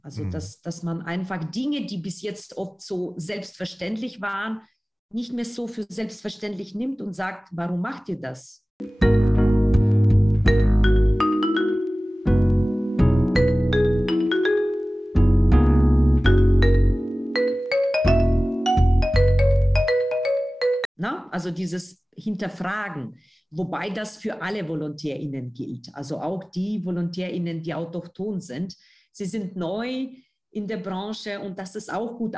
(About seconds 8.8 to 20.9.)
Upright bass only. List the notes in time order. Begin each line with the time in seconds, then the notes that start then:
9.01 G#1
9.74 G#2
10.10 G#1
10.46 G#1
12.27 F#1
12.99 E1
13.35 E1
15.16 F#1
15.52 C#2
16.24 F#1
18.05 E1
18.77 E1
19.14 F#1